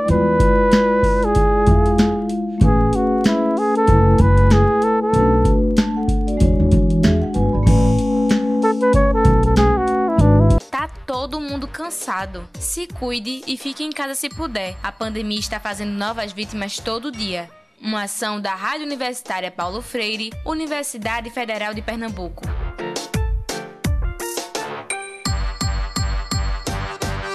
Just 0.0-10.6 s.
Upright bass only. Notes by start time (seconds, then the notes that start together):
0.09 E2
1.67 F2
2.61 A1
3.88 F#1
4.20 F#1
5.13 B1
6.41 E2
6.60 E2
6.72 E3
7.04 E2
7.36 G1
7.55 G#1
7.67 A1
9.25 B1
10.18 G#1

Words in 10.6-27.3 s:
Tá todo mundo cansado. Se cuide e fique em casa se puder. A pandemia está fazendo novas vítimas todo dia. Uma ação da Rádio Universitária Paulo Freire, Universidade Federal de Pernambuco.